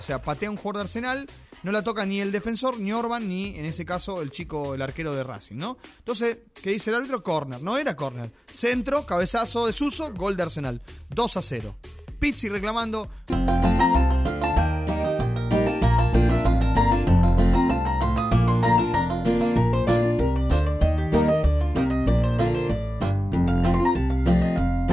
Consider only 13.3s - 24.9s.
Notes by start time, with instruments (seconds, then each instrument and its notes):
Already playing: five-string banjo F4
13.32 upright bass F1, steel-string acoustic guitar F2, five-string banjo C4
13.48 five-string banjo F4, mandolin G5
13.62 steel-string acoustic guitar F3 A3 C4 F4, five-string banjo F4, mandolin A5
13.78 five-string banjo C4, steel-string acoustic guitar C4 F4, mandolin A#5
13.94 upright bass C2, steel-string acoustic guitar C3, five-string banjo F4, mandolin A5
14.10 five-string banjo C4, mandolin C5
14.25 upright bass D2, steel-string acoustic guitar D3, five-string banjo F4, mandolin F5
14.41 five-string banjo F4, mandolin A5
14.56 upright bass D#2, steel-string acoustic guitar D#3, five-string banjo A#3, mandolin G5
14.87 steel-string acoustic guitar G3 A#3 D#4 G4, five-string banjo A#3
15.03 five-string banjo D#4, steel-string acoustic guitar D#4 G4
15.19 upright bass A#1, steel-string acoustic guitar A#2, five-string banjo G4
15.36 five-string banjo A#4
15.51 steel-string acoustic guitar G3 A#3 D#4 G4, five-string banjo G4
15.66 five-string banjo A#3, steel-string acoustic guitar D#4 G4, mandolin A5
15.81 upright bass A#1, steel-string acoustic guitar A#2, five-string banjo A#3, mandolin A#5
15.98 five-string banjo F4, mandolin A5
16.12 upright bass A#1, steel-string acoustic guitar D3 A#3 D4 F4, five-string banjo A#3, mandolin G5
16.29 five-string banjo D4, steel-string acoustic guitar D4 F4, mandolin E5
16.44 upright bass A1, steel-string acoustic guitar F2, five-string banjo F4, mandolin F5
16.61 five-string banjo A#4, mandolin A5
16.75 upright bass G1, steel-string acoustic guitar D3 A#3 D4 F4, five-string banjo F4, mandolin A#5
16.91 five-string banjo A#3, steel-string acoustic guitar D4 F4, mandolin A5
17.07 upright bass F1, steel-string acoustic guitar F2, five-string banjo C4
17.23 five-string banjo F4
17.37 steel-string acoustic guitar F3 A3 C4 F4, five-string banjo F4
17.53 five-string banjo C4, steel-string acoustic guitar C4 F4, mandolin A#5
17.69 upright bass C2, steel-string acoustic guitar G2, five-string banjo F4, mandolin A5
17.85 five-string banjo C4, mandolin A#5
18.01 steel-string acoustic guitar A2, five-string banjo F4, mandolin C6
18.16 five-string banjo F4, mandolin D#6
18.31 upright bass A#1, steel-string acoustic guitar A#2, five-string banjo A#3, mandolin D6
18.48 five-string banjo D4, mandolin C6
18.63 steel-string acoustic guitar D3 A#3 D4 F4, five-string banjo F4, mandolin A#5
18.78 steel-string acoustic guitar D4 F4, five-string banjo A#4, mandolin A5
18.93 upright bass F1, steel-string acoustic guitar F2, five-string banjo D4, mandolin A#5
19.10 five-string banjo F4
19.25 steel-string acoustic guitar D3 A#3 D4 F4, five-string banjo D4
19.41 five-string banjo A#3
19.56 upright bass A#1, steel-string acoustic guitar A#2, resonator guitar played with a steel bar A#4
19.73 resonator guitar played with a steel bar C5
19.87 upright bass A#1, steel-string acoustic guitar D3 A#3 D4 F4, five-string banjo A#3 D4 F4, resonator guitar played with a steel bar D5
20.02 steel-string acoustic guitar D4 F4
20.19 upright bass C2, steel-string acoustic guitar C3, mandolin A#4
20.36 mandolin D5
20.50 upright bass D2, steel-string acoustic guitar D3, five-string banjo A#3 D4 F4, mandolin C5
20.66 mandolin D5
20.81 upright bass D#2, steel-string acoustic guitar D#3, mandolin D#5
20.98 mandolin G4
21.12 upright bass D#2, steel-string acoustic guitar G3 A#3 D#4 G4, five-string banjo A#3 D#4 G4, mandolin A#4
21.28 steel-string acoustic guitar D#4 G4, mandolin D#5
21.44 upright bass D2, steel-string acoustic guitar D3, mandolin D5
21.61 mandolin F4
21.75 upright bass C2, steel-string acoustic guitar C3, five-string banjo A#3 D#4 G4, mandolin A#4
21.90 mandolin D#5
22.06 upright bass A#1, steel-string acoustic guitar A#2, mandolin D5
22.23 mandolin C5
22.38 steel-string acoustic guitar D3 A#3 D4 F4, five-string banjo A#3 D4 F4, mandolin A4
22.54 mandolin C5
22.69 upright bass A1, steel-string acoustic guitar A2, mandolin D5
23.01 upright bass G1, steel-string acoustic guitar G2, five-string banjo A#3 D4 F4
23.32 upright bass F1, steel-string acoustic guitar F2
23.48 mandolin F5
23.63 steel-string acoustic guitar F3 A3 C4 F4, five-string banjo C4 F4, mandolin A5
23.74 mandolin C6
23.79 steel-string acoustic guitar C4 F4
23.85 mandolin A#5
23.95 upright bass C2, steel-string acoustic guitar C3, mandolin A5
24.10 mandolin F5
24.26 steel-string acoustic guitar F3 A3 C4 F4, five-string banjo C4 F4, mandolin D5
24.42 mandolin D#5
24.56 upright bass F1, steel-string acoustic guitar F2, mandolin F5
24.88 steel-string acoustic guitar F3 A3 C4